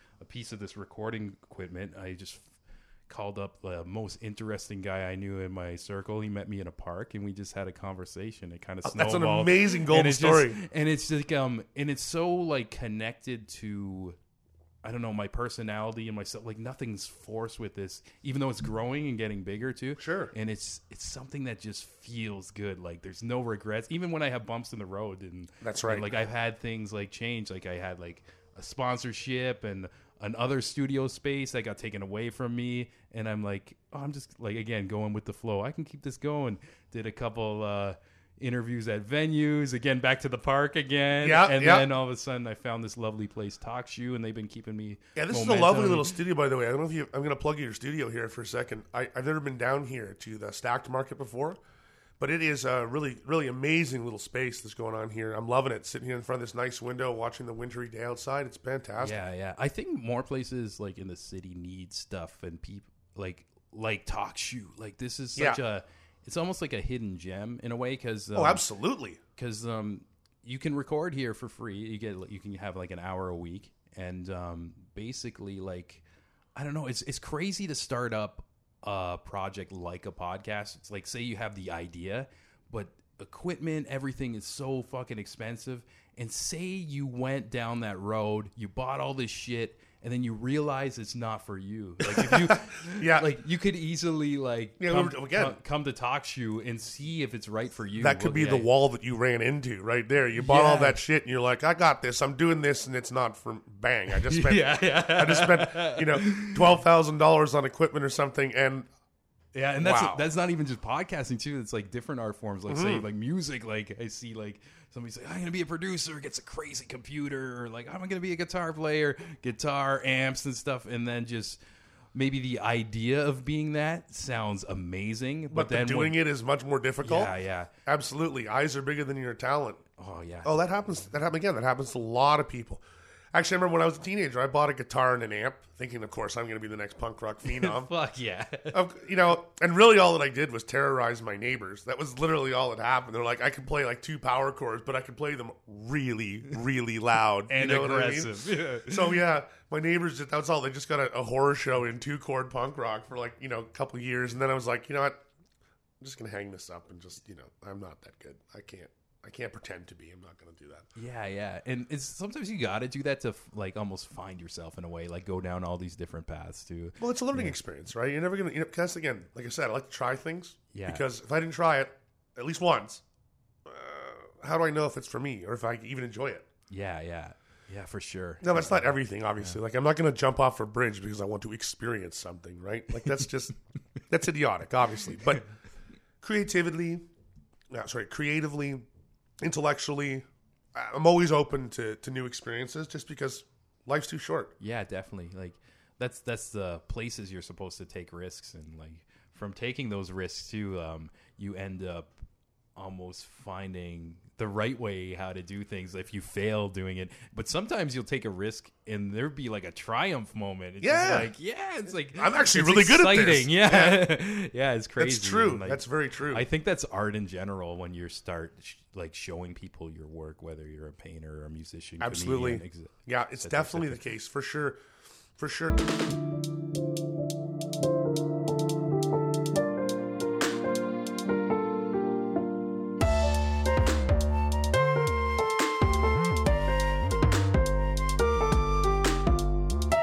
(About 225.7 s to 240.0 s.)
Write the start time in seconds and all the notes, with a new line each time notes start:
Already playing: D3 E3 A3 E4 A4 D5 E5
225.79 snare, closed hi-hat
225.89 snare, open hi-hat
226.00 snare
226.08 D3 F3 D4 E4 E5, closed hi-hat
226.13 F4
226.32 D5
226.44 closed hi-hat
226.72 D3 D4 E4 C5, closed hi-hat
226.78 F4
226.97 closed hi-hat
227.18 D5
227.30 closed hi-hat
227.61 closed hi-hat
227.73 closed hi-hat
227.80 D3 D4 E4 C5, closed hi-hat
227.86 F4
228.05 A#4
228.13 D3 D4 E4, closed hi-hat
228.19 F4
228.48 A4, closed hi-hat
228.56 D3 D4 E4, closed hi-hat
228.62 F4
228.69 closed hi-hat
228.88 D3 D4 E4 G4
228.94 G4
229.03 closed hi-hat
229.13 A4
229.34 closed hi-hat
229.46 closed hi-hat
229.53 A#2 G3 D4 F4 D5, closed hi-hat
229.59 A#4
229.77 C5
229.89 closed hi-hat
230.18 G3 D4 F4 A#4, closed hi-hat
230.23 A#4
230.42 snare, clap, closed hi-hat
230.64 C5
230.75 closed hi-hat
231.07 closed hi-hat
231.19 closed hi-hat
231.26 G3 D4 F4 A#4
231.31 A#4
231.50 A4
231.59 G3 D4 F4
231.64 A#3
231.93 G4
232.02 G3 D4 F4
232.07 A#4
232.33 G3 D4 F4
232.39 A#4
233.01 D2 E5 A5, kick, closed hi-hat, crash
233.22 D5
233.34 closed hi-hat
233.66 C5 A#5, closed hi-hat
233.77 D2, kick
233.87 snare, clap, closed hi-hat
233.99 C2
234.09 D2 D5, kick
234.21 closed hi-hat
234.31 A5
234.52 A#5, closed hi-hat
234.64 closed hi-hat
234.74 D3 C5 C6, closed hi-hat
234.96 A#4
235.07 D2, closed hi-hat
235.39 A4, closed hi-hat
235.50 closed hi-hat
235.60 snare, clap, closed hi-hat
235.82 D2 G4, kick
235.93 closed hi-hat
236.03 A4
236.15 F3
236.25 closed hi-hat
236.31 D2
236.37 closed hi-hat
236.46 G1 D5 A#5, kick, closed hi-hat
236.68 C5
236.80 closed hi-hat
237.01 G2
237.11 G1 A#4 C6, closed hi-hat
237.23 G2, kick
237.33 snare, clap, closed hi-hat
237.54 G1 C5, kick
237.66 closed hi-hat
237.76 A#5
237.97 C6, closed hi-hat
238.09 closed hi-hat
238.19 D2 A#4 D6, closed hi-hat
238.36 G1
238.41 A4
238.52 G1, kick, closed hi-hat
238.84 G4, closed hi-hat
239.05 F1, snare, clap, closed hi-hat
239.17 G1
239.27 G1 F4, kick
239.39 closed hi-hat
239.70 D2, closed hi-hat
239.82 closed hi-hat
239.92 E5 A#5, closed hi-hat